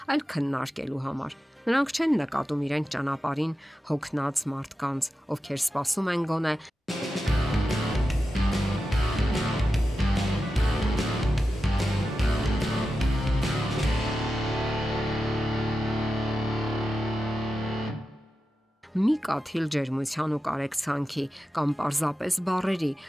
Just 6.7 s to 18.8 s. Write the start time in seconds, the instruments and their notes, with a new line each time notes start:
6.88 snare
7.02 snare
7.15 snare
7.26 fingered electric bass D1, distorted electric guitar D2, tonewheel organ D4 F#4 A4, kick, open hi-hat
7.53 fingered electric bass G#1, distorted electric guitar G#2, kick
7.68 fingered electric bass D1, distorted electric guitar D2, snare, open hi-hat
7.95 fingered electric bass D1, distorted electric guitar D2, kick
8.10 kick, open hi-hat
8.35 fingered electric bass G1, distorted electric guitar G2, kick
8.52 snare, open hi-hat
8.77 tonewheel organ D4 F#4 A4, muted distorted electric guitar stroke, muted fingered electric bass stroke
8.91 fingered electric bass D1, distorted electric guitar D2, tonewheel organ D4 F#4 A4, kick, open hi-hat
9.18 fingered electric bass G#1, distorted electric guitar G#2, kick
9.32 fingered electric bass D1, distorted electric guitar D2, snare, open hi-hat
9.59 fingered electric bass D1, distorted electric guitar D2, kick
9.74 kick, open hi-hat
9.99 fingered electric bass G1, distorted electric guitar G2, kick
10.15 snare, open hi-hat
10.40 tonewheel organ D4 F#4 B4, muted distorted electric guitar stroke, muted fingered electric bass stroke
10.55 fingered electric bass D1, distorted electric guitar D2, tonewheel organ D4 F#4 A4, kick, open hi-hat
10.81 fingered electric bass G#1, distorted electric guitar G#2, kick
10.96 fingered electric bass D1, distorted electric guitar D2, snare, open hi-hat
11.22 fingered electric bass D1, distorted electric guitar D2, kick
11.38 kick, open hi-hat
11.64 fingered electric bass G1, distorted electric guitar G2, kick
11.79 snare, open hi-hat
12.05 tonewheel organ D4 F#4 A4, muted distorted electric guitar stroke, muted fingered electric bass stroke
12.19 fingered electric bass D1, distorted electric guitar D2, tonewheel organ D4 F#4 A4, kick, open hi-hat
12.45 fingered electric bass G#1, distorted electric guitar G#2, kick
12.59 fingered electric bass D1, distorted electric guitar D2, snare, open hi-hat
12.85 fingered electric bass D1, distorted electric guitar D2
13.00 fingered electric bass C2, distorted electric guitar C3, kick, open hi-hat
13.27 kick
13.41 fingered electric bass D1, distorted electric guitar D2, snare, open hi-hat
13.68 tonewheel organ D4 F#4 A4, snare
13.77 distorted electric guitar D2, snare
13.82 fingered electric bass D1, distorted electric guitar A2 D3, tonewheel organ D4 F#4 A4, kick, crash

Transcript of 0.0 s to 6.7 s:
այլ քննարկելու համար։ Նրանք չեն նկատում իրենց ճանապարհին հոգնած մարդկանց, ովքեր սпасում են գոնե